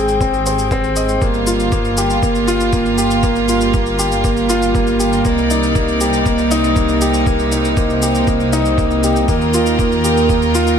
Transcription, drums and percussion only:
0.08 shaker
0.21 kick, shaker
0.34 shaker
0.46 shaker
0.59 shaker
0.71 kick, shaker
0.84 shaker
0.96 shaker
1.09 shaker
1.21 kick, shaker
1.34 shaker
1.47 shaker
1.59 shaker
1.72 kick, shaker
1.85 shaker
1.97 shaker
2.10 shaker
2.23 kick, shaker
2.35 shaker
2.48 shaker
2.60 shaker
2.73 kick, shaker
2.86 shaker
2.98 shaker
3.11 shaker
3.23 kick, shaker
3.36 shaker
3.48 shaker
3.61 shaker
3.74 kick, shaker
3.86 shaker
3.99 shaker
4.12 shaker
4.24 kick, shaker
4.37 shaker
4.49 shaker
4.62 shaker
4.75 kick, shaker
4.87 shaker
5.00 shaker
5.13 shaker
5.25 kick, shaker
5.38 shaker
5.50 shaker
5.63 shaker
5.75 kick, shaker
5.88 shaker
6.01 shaker
6.13 shaker
6.26 kick, shaker
6.38 shaker
6.51 shaker
6.64 shaker
6.76 kick, shaker
6.89 shaker
7.01 shaker
7.14 shaker
7.27 kick, shaker
7.39 shaker
7.52 shaker
7.65 shaker
7.77 kick, shaker
7.90 shaker
8.02 shaker
8.15 shaker
8.27 kick, shaker
8.40 shaker
8.53 shaker
8.65 shaker
8.78 kick, shaker
8.91 shaker
9.03 shaker
9.16 shaker
9.28 kick, shaker
9.41 shaker
9.54 shaker
9.66 shaker
9.79 kick, shaker
9.92 shaker
10.04 shaker
10.17 shaker
10.29 kick, shaker
10.42 shaker
10.55 shaker
10.67 shaker

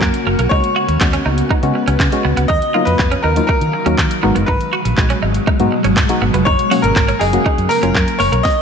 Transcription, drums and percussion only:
0.01 kick, clap
0.14 closed hi-hat
0.39 closed hi-hat
0.51 kick
0.64 closed hi-hat
0.89 closed hi-hat
1.01 kick, clap
1.13 closed hi-hat
1.38 closed hi-hat
1.51 kick
1.63 closed hi-hat
1.88 closed hi-hat
2.00 kick, clap
2.12 closed hi-hat
2.37 closed hi-hat
2.50 kick
2.62 closed hi-hat
2.87 closed hi-hat
2.99 kick, clap
3.12 closed hi-hat
3.36 closed hi-hat
3.49 kick
3.61 closed hi-hat
3.86 closed hi-hat
3.98 kick, clap
4.11 closed hi-hat
4.36 closed hi-hat
4.48 kick
4.61 closed hi-hat
4.85 closed hi-hat
4.97 kick, clap
5.10 closed hi-hat
5.34 closed hi-hat
5.47 kick
5.60 closed hi-hat
5.84 closed hi-hat
5.97 kick, clap
6.09 closed hi-hat
6.34 closed hi-hat
6.47 kick
6.59 closed hi-hat
6.71 open hi-hat
6.84 closed hi-hat
6.96 kick, clap
7.09 closed hi-hat
7.21 open hi-hat
7.33 closed hi-hat
7.46 kick
7.58 closed hi-hat
7.71 open hi-hat
7.83 closed hi-hat
7.95 kick, clap
8.08 closed hi-hat
8.20 open hi-hat
8.33 closed hi-hat
8.45 kick, snare

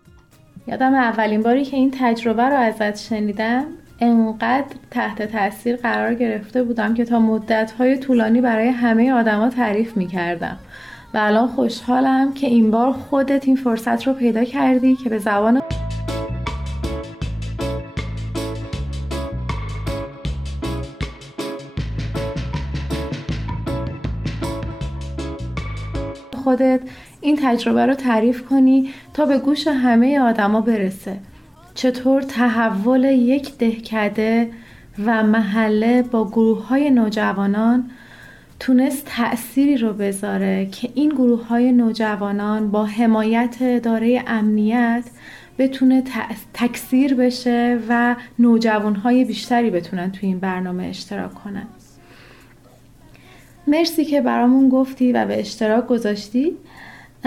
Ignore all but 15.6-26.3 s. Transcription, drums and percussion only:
15.71 kick, closed hi-hat
15.90 closed hi-hat
16.08 closed hi-hat, tambourine
16.46 kick, cross-stick, closed hi-hat, high woodblock
16.66 closed hi-hat
16.84 kick, closed hi-hat, tambourine
17.03 closed hi-hat
17.22 kick, closed hi-hat
17.42 closed hi-hat
17.61 closed hi-hat, tambourine
17.97 kick, cross-stick, closed hi-hat
18.17 closed hi-hat
18.35 closed hi-hat, tambourine
18.55 closed hi-hat
18.73 kick, closed hi-hat
18.93 closed hi-hat
19.11 closed hi-hat, tambourine
19.49 kick, cross-stick, closed hi-hat, high woodblock
19.69 closed hi-hat
19.87 kick, cross-stick, closed hi-hat, tambourine
20.25 kick, closed hi-hat
20.46 closed hi-hat
20.64 closed hi-hat, tambourine
20.83 closed hi-hat
21.01 kick, cross-stick, closed hi-hat
21.21 closed hi-hat
21.39 cross-stick, closed hi-hat, tambourine
21.59 closed hi-hat
21.77 kick, snare
21.98 snare
22.15 snare, tambourine
22.36 snare
22.53 kick, snare, high woodblock
22.74 snare
22.90 snare, tambourine
23.12 snare
23.29 kick, snare
23.48 mid tom, high woodblock
23.67 mid tom, tambourine
23.87 mid tom
24.04 kick, floor tom
24.26 snare
24.43 floor tom, tambourine, high woodblock
24.63 floor tom
24.81 kick, closed hi-hat
25.01 closed hi-hat
25.19 closed hi-hat
25.39 closed hi-hat
25.57 kick, cross-stick, closed hi-hat
25.77 closed hi-hat
25.95 kick, closed hi-hat
26.15 closed hi-hat

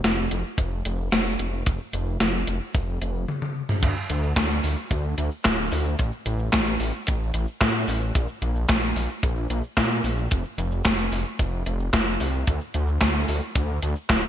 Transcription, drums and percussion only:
0.04 snare, closed hi-hat
0.31 closed hi-hat
0.58 kick, closed hi-hat
0.85 closed hi-hat
1.12 snare, closed hi-hat
1.39 closed hi-hat
1.66 kick, closed hi-hat
1.93 closed hi-hat
2.20 snare, closed hi-hat
2.47 closed hi-hat
2.75 kick, closed hi-hat
3.02 closed hi-hat
3.29 high tom
3.42 high tom
3.69 mid tom
3.83 kick, closed hi-hat, crash, cabasa
3.96 cabasa
4.10 closed hi-hat, cabasa
4.23 cabasa
4.36 kick, snare, clap, closed hi-hat, cabasa
4.50 cabasa
4.64 open hi-hat, cabasa
4.77 cabasa
4.91 kick, closed hi-hat, cabasa
5.18 closed hi-hat, cabasa
5.31 cabasa
5.45 kick, snare, clap, closed hi-hat, cabasa
5.58 cabasa
5.72 open hi-hat, cabasa
5.85 cabasa
5.99 kick, closed hi-hat, cabasa
6.12 cabasa
6.26 closed hi-hat, cabasa
6.39 cabasa
6.53 kick, snare, clap, closed hi-hat, cabasa
6.66 cabasa
6.80 open hi-hat, cabasa
6.93 cabasa
7.07 kick, closed hi-hat, cabasa
7.34 closed hi-hat, cabasa
7.47 cabasa
7.61 kick, snare, clap, closed hi-hat, cabasa
7.74 cabasa
7.88 open hi-hat, cabasa
8.02 cabasa
8.15 kick, closed hi-hat, cabasa
8.29 cabasa
8.42 closed hi-hat, cabasa
8.56 cabasa
8.69 kick, snare, clap, closed hi-hat, cabasa
8.82 cabasa
8.96 open hi-hat, cabasa
9.10 cabasa
9.23 kick, closed hi-hat, cabasa
9.50 closed hi-hat, cabasa
9.64 cabasa
9.77 kick, snare, clap, closed hi-hat, cabasa
9.91 cabasa
10.04 open hi-hat, cabasa
10.18 cabasa
10.31 kick, closed hi-hat, cabasa
10.45 cabasa
10.58 closed hi-hat, cabasa
10.72 cabasa
10.85 kick, snare, clap, closed hi-hat, cabasa
10.99 cabasa
11.12 open hi-hat, cabasa
11.26 cabasa
11.39 kick, closed hi-hat, cabasa
11.66 closed hi-hat, cabasa
11.80 cabasa
11.93 kick, snare, clap, closed hi-hat, cabasa
12.07 cabasa
12.20 open hi-hat, cabasa
12.34 cabasa
12.47 kick, closed hi-hat, cabasa
12.61 cabasa
12.74 closed hi-hat, cabasa
12.88 cabasa
13.01 kick, snare, clap, closed hi-hat, cabasa
13.15 cabasa
13.28 open hi-hat, cabasa
13.42 cabasa
13.55 kick, closed hi-hat, cabasa
13.82 closed hi-hat, cabasa
13.96 cabasa
14.09 kick, snare, clap, closed hi-hat, cabasa
14.23 cabasa

